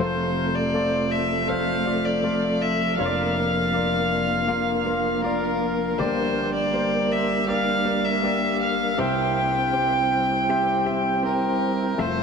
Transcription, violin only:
0.00 C5
0.55 D5
1.11 E5
1.48 F5
2.05 D5
2.62 E5
3.00 F5
5.25 A#4
5.99 C5
6.55 D5
7.12 E5
7.49 F5
8.05 E5
8.62 F5
8.99 G5
11.25 A#4
12.01 C5

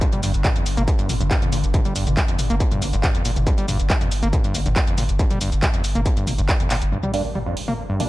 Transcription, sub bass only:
0.13 G1
0.23 G1
0.34 G1
0.56 G1
0.66 G1
0.77 G1
0.99 G1
1.09 G1
1.21 G1
1.42 G1
1.52 G1
1.64 G1
1.85 G1
1.96 G1
2.07 G1
2.28 G1
2.39 G1
2.50 G1
2.72 G1
2.82 G1
2.93 G1
3.15 G1
3.25 G1
3.36 G1
3.58 G1
3.68 G1
3.80 G1
4.01 G1
4.11 G1
4.23 G1
4.44 G1
4.55 G1
4.66 G1
4.88 G1
4.98 G1
5.09 G1
5.31 G1
5.41 G1
5.52 G1
5.74 G1
5.84 G1
5.95 G1
6.17 G1
6.27 G1
6.39 G1
6.60 G1
6.70 G1
6.82 G1

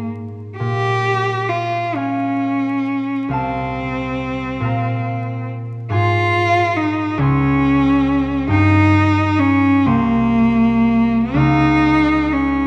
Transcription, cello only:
0.58 G4
1.49 F4
1.96 C#4
3.32 C4
5.92 F4
6.77 D#4
7.20 C#4
8.50 D#4
9.39 C#4
9.86 A#3
11.36 D#4
12.33 C#4

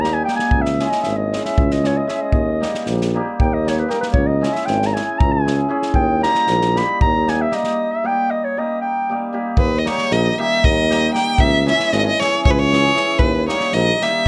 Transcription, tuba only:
Already playing: D#2
0.53 C#2
1.06 G#1
1.58 C#2
2.33 D#2
2.87 A#1
3.40 D#2
4.13 C#2
4.68 G#1
5.21 C#2
5.95 D#2
6.48 A#1
7.02 D#2
9.57 D#2
10.11 A#1
10.64 D#2
11.38 C#2
11.92 G#1
12.47 C#2
13.20 D#2
13.73 A#1

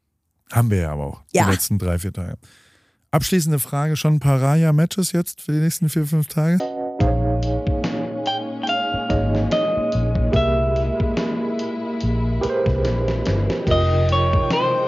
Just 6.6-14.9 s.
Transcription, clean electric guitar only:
8.27 G5
8.63 G5
8.69 F5
9.53 D#5
10.36 E5
13.71 D#5
14.13 C#5
14.54 C5

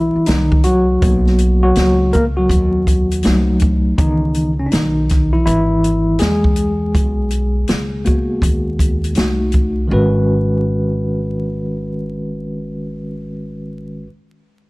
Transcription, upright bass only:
Already playing: B1
0.16 muted upright bass stroke
0.28 C2
1.02 B1
1.77 C#2
2.50 D#2
3.25 C2
3.99 C#2
4.73 B1
5.47 G#1
6.21 E2
6.95 B1
7.69 C#2
8.42 D#2
9.17 C2
9.91 G#1

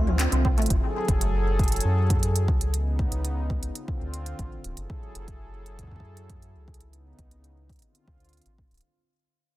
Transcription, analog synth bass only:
Already playing: D2
0.32 C2
0.58 A1
0.70 F#1
1.08 F#1
1.85 F#2
2.48 C#2
3.12 C#2
4.01 D2
4.39 A1
4.64 D1
4.77 F#1
5.15 F#1
5.91 F#2
6.55 C#2
7.19 C#2
8.08 D2
8.46 A1
8.71 D1

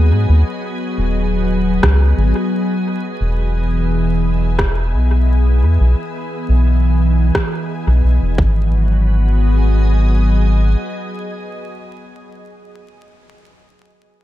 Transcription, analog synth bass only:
Already playing: D#2
0.11 G#2
0.29 D#2
0.98 D#1
1.83 C#2
2.17 G#1
3.21 E1
4.93 B1
5.62 E2
5.80 B1
6.49 B1
7.87 B1
8.04 B1
8.22 E1
8.38 G#1

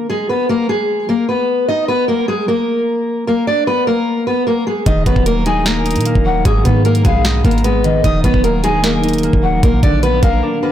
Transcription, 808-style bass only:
4.86 D#1
5.06 D#1
5.16 D#1
5.96 A#2
6.15 D#1
6.45 G#1
6.65 G#2
7.05 B1
7.45 G#1
8.04 D#1
8.24 D#1
8.34 D#1
9.33 D#1
9.63 A#1
9.83 A#1
10.23 A#1

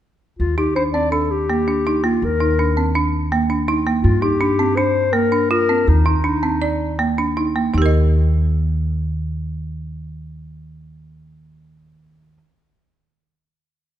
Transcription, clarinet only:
0.39 F4
0.58 G4
0.75 C5
0.93 D5
1.12 A4
1.31 G4
2.04 F4
2.25 A#4
4.03 F4
4.22 G4
4.77 C5
5.13 A#4
5.51 A#4
5.89 D#4

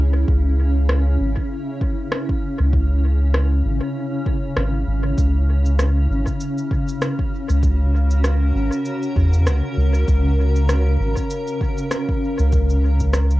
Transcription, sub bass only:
Already playing: C#2
0.28 C#2
1.20 G#1
2.60 C#2
3.65 G#1
4.57 G#1
4.87 G#1
5.18 C#2
6.10 G#1
7.50 C#2
8.55 G#1
9.16 E2
9.47 C#2
9.77 C#2
10.08 C#2
11.00 G#1
12.39 C#2

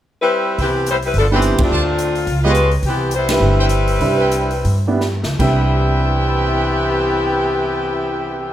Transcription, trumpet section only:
0.59 E4 B4 C5 G5
1.32 E4 B4 C5 G5
1.72 F4 C5 D5 A5
2.44 F4 B4 C#5 D#5
3.58 E4 B4 C5 G5
4.19 C4 E4 B4 G5
5.39 E4 B4 E5 G5

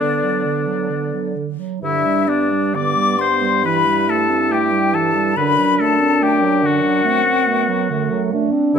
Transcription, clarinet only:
0.00 D3
0.24 F#3
0.45 D3
0.67 F#3
0.90 D3
1.14 F#3
1.36 D3
1.59 F#3
1.81 D3
2.05 G3
2.27 B3
2.50 G3
2.74 D3
2.96 G3
3.18 B3
3.41 G3
3.64 E3
3.85 G3
4.08 A3
4.29 C4
4.51 A3
4.72 G3
4.93 E3
5.14 G3
5.36 D3
5.58 F#3
5.79 A3
6.00 C4
6.21 A3
6.42 F#3
6.63 D3
6.83 F#3
7.04 A3
7.25 C4
7.46 A3
7.68 F#3
7.90 D3
8.11 F#3
8.32 A3
8.52 C4
8.74 D3

